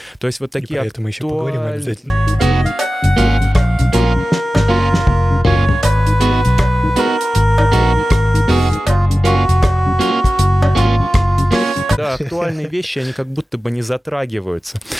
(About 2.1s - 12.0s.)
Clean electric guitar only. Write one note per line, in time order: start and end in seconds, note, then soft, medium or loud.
2.40 2.59 B3 medium
2.40 2.60 D#4 medium
2.40 2.60 F#4 medium
3.17 3.35 A#3 medium
3.17 3.36 C#4 medium
3.17 3.36 F4 medium
3.93 4.11 A#3 medium
3.93 4.12 C#4 medium
3.93 4.12 F4 loud
4.68 4.87 A#3 medium
4.68 4.88 C#4 medium
4.68 4.88 F4 medium
5.45 5.63 A#3 medium
5.45 5.64 C#4 medium
5.45 5.64 F4 medium
6.20 6.39 B3 medium
6.20 6.39 D#4 medium
6.20 6.40 F#4 medium
6.96 7.15 B3 medium
6.96 7.15 D#4 medium
6.96 7.16 F#4 medium
7.72 7.91 B3 medium
7.72 7.91 D#4 medium
7.72 7.92 F#4 medium
8.48 8.67 B3 medium
8.48 8.67 D#4 medium
8.48 8.68 F#4 medium
9.24 9.43 A#3 medium
9.24 9.43 C#4 medium
9.24 9.44 F4 medium
9.99 10.18 A#3 medium
9.99 10.19 C#4 medium
9.99 10.19 F4 medium
10.75 10.94 A#3 medium
10.75 10.95 C#4 medium
10.75 10.95 F4 loud
11.51 11.70 A#3 medium
11.51 11.71 C#4 medium
11.51 11.71 F4 medium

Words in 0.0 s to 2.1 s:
То есть вот такие актуаль... еще поговорим обязательно.